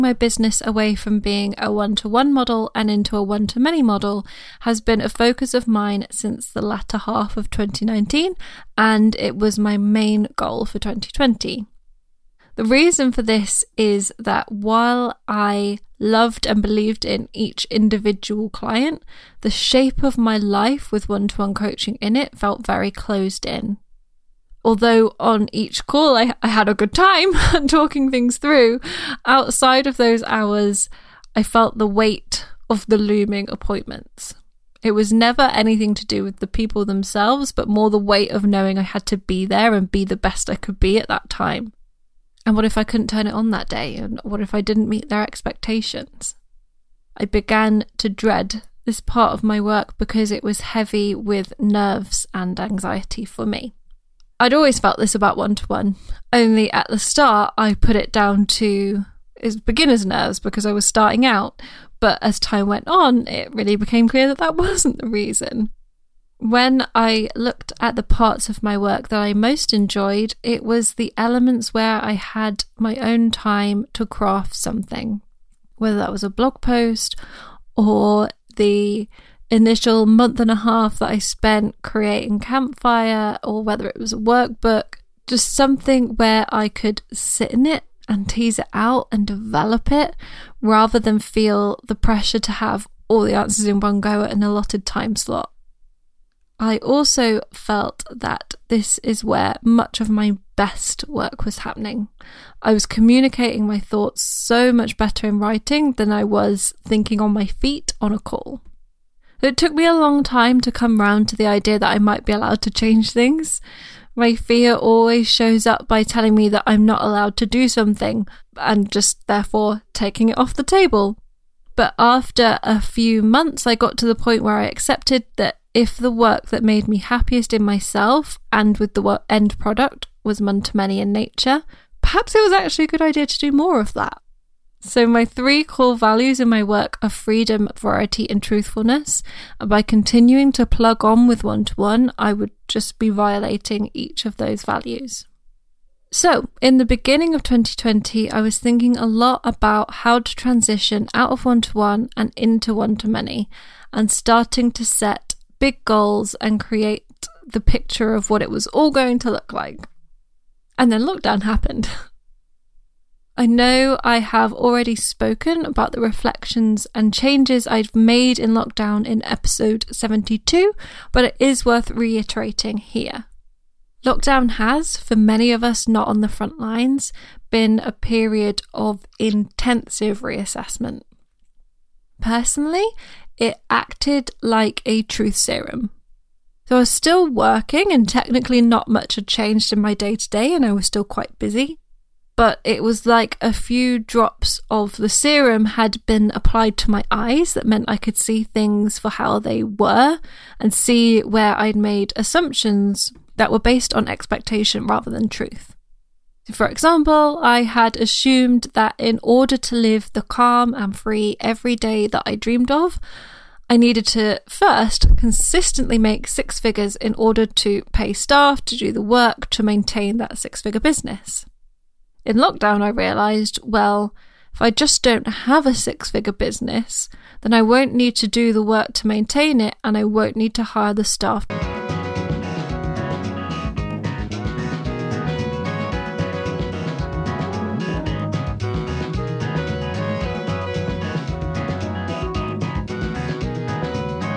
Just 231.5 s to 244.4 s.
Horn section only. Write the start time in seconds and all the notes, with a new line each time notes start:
Already playing: C#5
231.64 B4
232.03 B4
232.45 F#4
232.70 F#4
234.32 F#4
234.87 G#4
235.26 B4
235.64 C#5
235.92 B4
236.33 B4
236.72 F#4
236.99 F#4
238.61 F#4
239.16 G#4
239.57 B4
239.97 C#5
240.25 B4
240.65 B4
241.05 F#4
241.33 F#4
242.90 F#4
243.41 G#4
243.81 B4
244.23 C#5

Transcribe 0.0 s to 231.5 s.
my business away from being a one to one model and into a one to many model has been a focus of mine since the latter half of 2019, and it was my main goal for 2020. The reason for this is that while I loved and believed in each individual client, the shape of my life with one to one coaching in it felt very closed in. Although on each call I, I had a good time talking things through, outside of those hours, I felt the weight of the looming appointments. It was never anything to do with the people themselves, but more the weight of knowing I had to be there and be the best I could be at that time. And what if I couldn't turn it on that day? And what if I didn't meet their expectations? I began to dread this part of my work because it was heavy with nerves and anxiety for me. I'd always felt this about one to one, only at the start I put it down to is beginner's nerves because I was starting out. But as time went on, it really became clear that that wasn't the reason. When I looked at the parts of my work that I most enjoyed, it was the elements where I had my own time to craft something, whether that was a blog post or the initial month and a half that I spent creating Campfire, or whether it was a workbook, just something where I could sit in it and tease it out and develop it rather than feel the pressure to have all the answers in one go at an allotted time slot. I also felt that this is where much of my best work was happening. I was communicating my thoughts so much better in writing than I was thinking on my feet on a call. It took me a long time to come round to the idea that I might be allowed to change things. My fear always shows up by telling me that I'm not allowed to do something and just therefore taking it off the table. But after a few months, I got to the point where I accepted that if the work that made me happiest in myself and with the end product was one to many in nature, perhaps it was actually a good idea to do more of that. So, my three core values in my work are freedom, variety, and truthfulness. And by continuing to plug on with one to one, I would just be violating each of those values. So, in the beginning of 2020, I was thinking a lot about how to transition out of one to one and into one to many, and starting to set big goals and create the picture of what it was all going to look like. And then lockdown happened. I know I have already spoken about the reflections and changes I've made in lockdown in episode 72, but it is worth reiterating here. Lockdown has, for many of us not on the front lines, been a period of intensive reassessment. Personally, it acted like a truth serum. So I was still working, and technically not much had changed in my day to day, and I was still quite busy. But it was like a few drops of the serum had been applied to my eyes that meant I could see things for how they were and see where I'd made assumptions that were based on expectation rather than truth. For example, I had assumed that in order to live the calm and free every day that I dreamed of, I needed to first consistently make six figures in order to pay staff to do the work to maintain that six figure business. In lockdown, I realised, well, if I just don't have a six figure business, then I won't need to do the work to maintain it and I won't need to hire the staff